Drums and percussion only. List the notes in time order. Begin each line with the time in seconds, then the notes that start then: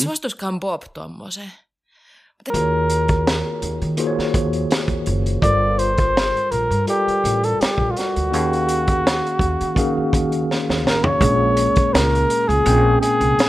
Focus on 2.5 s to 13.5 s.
2.54 closed hi-hat
2.90 closed hi-hat
3.08 kick, closed hi-hat
3.27 snare, closed hi-hat
3.62 closed hi-hat
3.82 closed hi-hat
3.97 closed hi-hat
4.19 snare
4.34 kick, closed hi-hat
4.53 closed hi-hat
4.71 snare, closed hi-hat
4.88 kick, closed hi-hat
5.06 closed hi-hat
5.26 closed hi-hat
5.42 kick, closed hi-hat
5.79 closed hi-hat
5.98 kick, closed hi-hat
6.17 snare, closed hi-hat
6.37 closed hi-hat
6.52 closed hi-hat
6.71 closed hi-hat
6.87 closed hi-hat
7.08 closed hi-hat
7.25 closed hi-hat
7.44 closed hi-hat
7.61 snare, closed hi-hat
7.78 kick
7.97 snare, closed hi-hat
8.16 closed hi-hat
8.34 closed hi-hat
8.53 closed hi-hat
8.69 closed hi-hat
8.87 kick, closed hi-hat
9.07 snare, closed hi-hat
9.26 closed hi-hat
9.39 kick, closed hi-hat
9.61 closed hi-hat
9.76 kick, closed hi-hat
10.13 kick, closed hi-hat
10.32 closed hi-hat
10.51 snare
10.70 snare
10.87 snare
11.04 floor tom
11.21 kick, closed hi-hat
11.57 closed hi-hat
11.76 kick, closed hi-hat
11.95 snare, closed hi-hat
12.15 closed hi-hat
12.30 closed hi-hat
12.50 closed hi-hat
12.66 closed hi-hat
13.03 closed hi-hat
13.21 closed hi-hat
13.39 snare, closed hi-hat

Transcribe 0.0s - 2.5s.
Suostuskaan Bob tuommoiseen. Mutta